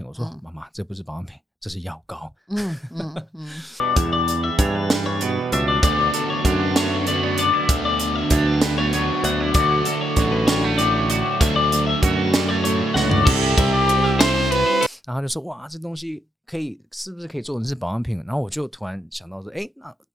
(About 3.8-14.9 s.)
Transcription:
Already playing: clean electric guitar E2 B2 E3 G3 B3 D4 D5
3.96 picked electric bass E2, clean electric guitar E2 E5, kick, closed hi-hat
4.13 clean electric guitar D5
4.28 closed hi-hat
4.44 clean electric guitar E5
4.59 picked electric bass G2, clean electric guitar E3 D4 C#5, kick, closed hi-hat
4.75 clean electric guitar B4
4.90 clean electric guitar G3, snare, closed hi-hat
5.06 clean electric guitar C#5
5.21 clean electric guitar B2 B3 B4, closed hi-hat
5.52 picked electric bass C#2, clean electric guitar D4 E5, closed hi-hat
5.68 clean electric guitar D5
5.83 picked electric bass D2, clean electric guitar D2 D5, overdriven electric guitar D3 F#3 B3 D4, kick, closed hi-hat
6.13 overdriven electric guitar F#3 B3 D4, clean electric guitar A4, closed hi-hat
6.30 clean electric guitar C#5
6.45 picked electric bass F#2, overdriven electric guitar D3 F#3 B3 D4, clean electric guitar D3 D4, kick, closed hi-hat
6.61 clean electric guitar B4
6.76 overdriven electric guitar D3 F#3 B3 D4, clean electric guitar A3 C#5, snare, closed hi-hat
7.07 clean electric guitar D2 A3 D5, overdriven electric guitar D3 F#3 B3 D4, closed hi-hat
7.23 clean electric guitar B3 C#5
7.38 clean electric guitar D4 D5, closed hi-hat
7.53 clean electric guitar E4
7.69 clean electric guitar D2 E5, picked electric bass D2, overdriven electric guitar D3 F#3 B3 D4, kick, closed hi-hat
7.85 clean electric guitar D5
8.00 overdriven electric guitar F#3 B3 D4, closed hi-hat
8.16 clean electric guitar E5
8.30 picked electric bass D2, clean electric guitar D3 D4 C#5, overdriven electric guitar D3 F#3 B3 D4, kick, closed hi-hat
8.47 clean electric guitar B4
8.61 overdriven electric guitar D3 F#3 B3 D4, clean electric guitar G3, snare, closed hi-hat
8.78 clean electric guitar A3 C#5
8.93 clean electric guitar D2 B3 C#5, overdriven electric guitar D3 F#3 B3 D4, closed hi-hat
9.24 picked electric bass D2, clean electric guitar D4 F#5, closed hi-hat
9.40 clean electric guitar E4 D5
9.54 picked electric bass D2, clean electric guitar D2 D3 A3 D5, overdriven electric guitar D3 F#3 A3, kick, closed hi-hat
9.58 overdriven electric guitar D4, clean electric guitar F#4
9.85 overdriven electric guitar F#3 A3 D4, clean electric guitar A4, closed hi-hat
10.01 clean electric guitar C#5
10.16 picked electric bass A1, overdriven electric guitar D3 F#3 A3 D4, clean electric guitar D3 F#4, kick, closed hi-hat
10.32 clean electric guitar B4
10.47 overdriven electric guitar D3 F#3 A3 D4, clean electric guitar G3 C#5, snare, closed hi-hat
10.64 clean electric guitar A3
10.78 clean electric guitar A2 D5, overdriven electric guitar D3 F#3 A3, closed hi-hat
10.82 overdriven electric guitar D4
10.94 clean electric guitar C#5
11.10 clean electric guitar F#4 D5, closed hi-hat
11.41 picked electric bass D2, clean electric guitar D2 E5, overdriven electric guitar D3 F#3 A3 D4, kick, closed hi-hat
11.56 clean electric guitar D5
11.72 overdriven electric guitar F#3 A3 D4, closed hi-hat
11.87 clean electric guitar E5
12.02 picked electric bass F#2, overdriven electric guitar D3 F#3 A3, clean electric guitar F#4 C#5, kick, closed hi-hat
12.06 overdriven electric guitar D4
12.17 clean electric guitar B4
12.34 overdriven electric guitar D3 F#3 A3 D4, clean electric guitar G3, snare, closed hi-hat
12.49 clean electric guitar A3 C#5
12.64 clean electric guitar A2 C#5, overdriven electric guitar D3 F#3 A3 D4, closed hi-hat
12.94 picked electric bass C#2, clean electric guitar F#4 F#5, snare
13.10 clean electric guitar D5, floor tom
13.25 picked electric bass C2, overdriven electric guitar C3 G3 C4, trumpet G4, clean electric guitar A4, kick, crash
13.30 overdriven electric guitar E4
13.58 picked electric bass C2, clean electric guitar E5, kick, ride
13.73 clean electric guitar D5
13.89 ride
14.04 clean electric guitar E5
14.19 overdriven electric guitar C3 G3 C4 E4, clean electric guitar C5, trumpet C5, snare, ride
14.51 clean electric guitar B4, trumpet B4, ride
14.66 clean electric guitar C5
14.81 clean electric guitar A4, ride

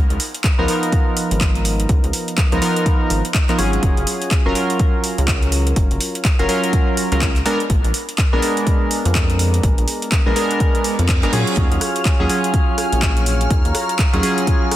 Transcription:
0.10 analog synth bass C#2, closed hi-hat
0.20 open hi-hat
0.34 closed hi-hat
0.44 kick, clap, closed hi-hat
0.58 analog synth bass C#2, synth keys F3 B3 D#4 A#4
0.68 synth keys F3 B3 D#4 A#4, open hi-hat
0.83 closed hi-hat
0.92 kick, closed hi-hat
1.17 open hi-hat
1.31 analog synth bass G#1, closed hi-hat
1.41 kick, clap, closed hi-hat
1.55 closed hi-hat
1.65 open hi-hat
1.80 closed hi-hat
1.89 analog synth bass C#2, kick, closed hi-hat
2.04 analog synth bass C#2, closed hi-hat
2.13 open hi-hat
2.28 closed hi-hat
2.38 kick, clap, closed hi-hat
2.52 analog synth bass C#2, synth keys F3 B3 D#4 A#4, closed hi-hat
2.61 synth keys F3 B3 D#4 A#4, open hi-hat
2.76 closed hi-hat
2.86 kick, closed hi-hat
3.10 analog synth bass G#1, open hi-hat
3.25 closed hi-hat
3.34 kick, clap, closed hi-hat
3.49 synth keys F3 B3 D#4 A#4, clap, closed hi-hat
3.58 analog synth bass G#1, synth keys F#3 C#4 F4 G#4, open hi-hat
3.73 closed hi-hat
3.83 analog synth bass F#1, kick, closed hi-hat
3.97 analog synth bass F#1, closed hi-hat
4.07 open hi-hat
4.22 closed hi-hat
4.31 kick, clap, closed hi-hat
4.46 analog synth bass F#1, synth keys F#3 C#4 F4 A#4
4.55 synth keys F#3 C#4 F4 A#4, open hi-hat
4.70 closed hi-hat
4.79 kick, closed hi-hat
5.04 open hi-hat
5.18 analog synth bass C#2, closed hi-hat
5.28 kick, clap, closed hi-hat
5.42 closed hi-hat
5.52 open hi-hat
5.67 closed hi-hat
5.76 analog synth bass F#1, kick, closed hi-hat
5.91 analog synth bass F#1, closed hi-hat
6.01 open hi-hat
6.15 closed hi-hat
6.25 kick, clap, closed hi-hat
6.39 analog synth bass F#1, synth keys F#3 C#4 F4 A#4, closed hi-hat
6.48 synth keys F#3 C#4 F4 A#4, open hi-hat
6.64 closed hi-hat
6.73 kick, closed hi-hat
6.97 open hi-hat
7.12 analog synth bass C#2, synth keys F#3 C#4 F4 A#4, closed hi-hat
7.21 kick, clap, closed hi-hat
7.36 clap, closed hi-hat
7.45 synth keys G#3 B3 D4 A#4, open hi-hat
7.60 closed hi-hat
7.70 analog synth bass A#1, kick, closed hi-hat
7.84 analog synth bass A#1, closed hi-hat
7.94 open hi-hat
8.09 closed hi-hat
8.18 kick, clap, closed hi-hat
8.33 analog synth bass A#1, synth keys G#3 B3 D4 A#4
8.42 synth keys G#3 B3 D4 A#4, open hi-hat
8.57 closed hi-hat
8.67 kick, closed hi-hat
8.91 open hi-hat
9.05 analog synth bass F2, closed hi-hat
9.15 kick, clap, closed hi-hat
9.30 closed hi-hat
9.39 open hi-hat
9.54 closed hi-hat
9.63 analog synth bass A#1, kick, closed hi-hat
9.78 analog synth bass A#1, closed hi-hat
9.88 open hi-hat
10.02 closed hi-hat
10.12 kick, clap, closed hi-hat
10.26 analog synth bass A#1, synth keys G#3 B3 D4 A#4
10.36 synth keys G#3 B3 D4 A#4, open hi-hat
10.51 closed hi-hat
10.60 kick, closed hi-hat, reverse cymbal
10.75 closed hi-hat
10.84 open hi-hat
10.99 analog synth bass F2, closed hi-hat
11.09 kick, clap, closed hi-hat
11.23 analog synth bass G#1, synth keys G#3 B3 D4 A#4, clap, closed hi-hat
11.32 analog synth bass A#2, synth keys F#3 C#4 F4 G#4, open hi-hat
11.47 closed hi-hat
11.57 analog synth bass D#2, analog synth pad C#5 F5 G#5, string machine F6, kick, closed hi-hat
11.72 analog synth bass D#2, closed hi-hat
11.81 cross-stick, open hi-hat
11.96 closed hi-hat
12.05 kick, clap, closed hi-hat
12.20 analog synth bass D#2, synth keys F#3 C#4 F4 G#4
12.29 synth keys F#3 C#4 F4 G#4, open hi-hat
12.44 closed hi-hat
12.54 kick, closed hi-hat
12.78 cross-stick, open hi-hat
12.93 analog synth bass A#1, closed hi-hat
13.02 kick, clap, closed hi-hat
13.17 closed hi-hat
13.26 open hi-hat
13.41 closed hi-hat
13.50 analog synth bass D#2, analog synth pad A#5, kick, closed hi-hat
13.65 analog synth bass D#2, closed hi-hat
13.75 cross-stick, open hi-hat
13.89 closed hi-hat
13.99 kick, clap, closed hi-hat
14.13 analog synth bass D#2, synth keys F#3 C#4 F4 G#4, closed hi-hat
14.23 synth keys F#3 C#4 F4 G#4, open hi-hat
14.38 closed hi-hat
14.47 kick, closed hi-hat
14.71 cross-stick, open hi-hat

